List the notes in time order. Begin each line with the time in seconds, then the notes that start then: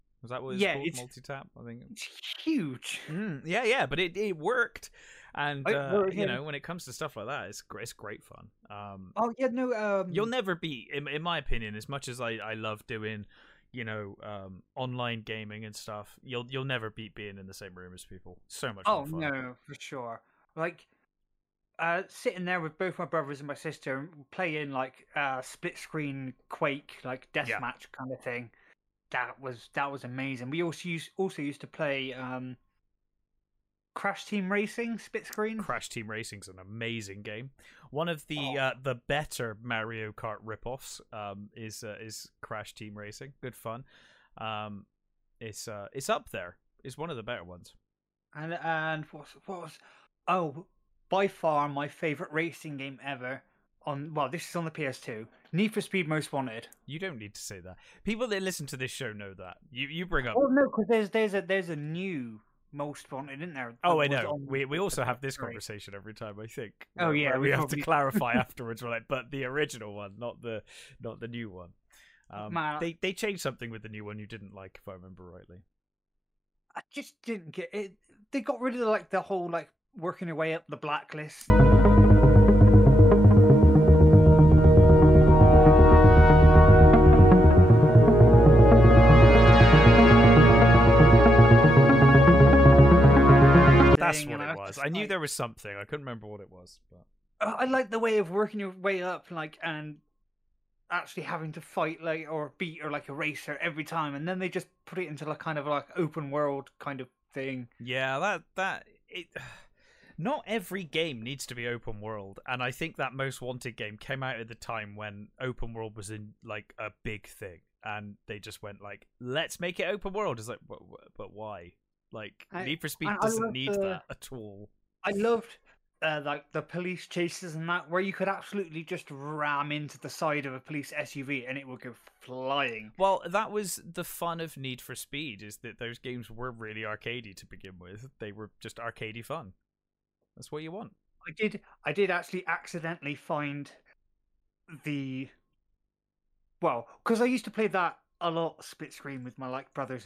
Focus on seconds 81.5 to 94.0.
Already playing: G#1 G#3 D#4 A#4 B4
81.59 C#3
81.72 G#2
81.85 G#3
81.98 G#2
82.10 G#2
82.23 C#3
82.36 G#2
82.48 G#3
82.61 G#2
82.73 G#2
82.86 C#3
82.99 G#2
83.12 G#3
83.24 G#2
83.37 G#2
83.50 C#3
83.62 D#1 D#2 D#3
83.75 D#3
83.88 D#2
84.00 D#2
84.13 G#2
84.26 D#2
84.39 D#3 F#4
84.52 D#2
84.64 D#2
84.77 G#2
84.90 D#2
85.02 D#3
85.15 D#2
85.28 D#2
85.41 G#2
85.53 D#2
85.66 D#3
85.79 D#2
85.92 D#2
86.04 G#2
86.17 D#2
86.30 D#3
86.43 D#2
86.55 D#2
86.68 G#2
86.81 D#2
86.93 A#3
87.06 D#2
87.19 F#2
87.32 F#3
87.44 D#2
87.57 F#2
87.70 A#1 A#2
87.82 D#3 G#4
87.95 A#2
88.04 A#3
88.20 A#2
88.33 A#2 C#5
88.46 D#3
88.59 A#2
88.72 A#3
88.84 A#2
88.97 A#2
89.09 D#3
89.22 A#2
89.35 A#3
89.48 A#2
89.60 A#2
89.73 D#3
89.86 A#2
89.98 A#3
90.11 A#2
90.24 A#2
90.37 D#3
90.49 A#2
90.62 A#3
90.74 A#2
90.87 A#2
91.00 D#3
91.13 A#2
91.26 A#3
91.38 A#2
91.51 A#2
91.64 D#3
91.76 C#2 C#3
91.89 C#4
92.02 C#3
92.15 C#3 G#3
92.27 F3
92.40 C#3
92.53 C#4 F4
92.66 C#3
92.78 C#3
92.91 F3
93.04 C#3
93.17 C#4
93.29 C#3
93.42 C#3
93.54 F3
93.67 C#3
93.80 C#4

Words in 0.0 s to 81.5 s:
Was that what it's Yeah, called? it's- Multi-tap, I think. it's huge. Mm, yeah, yeah, but it, it worked. And, It uh, you yeah. know, when it comes to stuff like that, it's great, it's great fun. Um, Oh yeah, no. Um, you'll never be in, in my opinion as much as I, I love doing you know um online gaming and stuff you'll you'll never beat being in the same room as people so much fun. Oh no, for sure. Like, uh, sitting there with both my brothers and my sister and playing like uh, split screen Quake, like deathmatch Yeah. kind of thing. That was that was amazing. We also used also used to play um, Crash Team Racing split screen. Crash Team Racing's an amazing game. One of the Oh. uh, the better Mario Kart ripoffs um, is uh, is Crash Team Racing. Good fun. Um, it's uh, it's up there. It's one of the better ones. And and what what was oh by far my favorite racing game ever on well this is on the PS2 Need for Speed Most Wanted. You don't need to say that. People that listen to this show know that. You you bring up. Oh no, because there's there's a there's a new Most Wanted isn't there. Oh, I know. We we also have this conversation every time. I think. Oh, where- yeah, where we we have to clarify afterwards. We're like, but the original one, not the not the new one. Um, Man, they they changed something with the new one you didn't like, if I remember rightly. I just didn't get it. They got rid of like the whole like working your way up the blacklist.